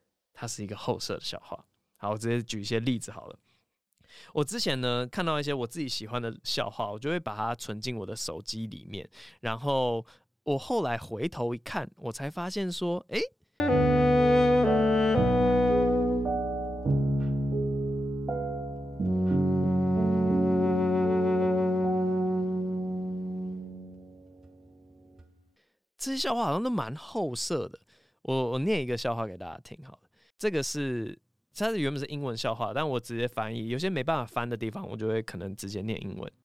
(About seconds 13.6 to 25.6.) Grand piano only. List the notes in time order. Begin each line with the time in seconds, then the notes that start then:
Already playing: F#2 A4 C#5 F#5
13.70 D2
14.18 A4
14.66 D5 F#5
15.17 B1
15.69 G#4
16.25 D5 F#5
16.85 C#2
17.52 G#4
18.28 B4 F5
18.99 F#2
19.30 C#3
19.63 F#3
19.96 A3
20.30 C#4
20.66 F#4
21.03 A4
21.42 C#5
21.84 F#5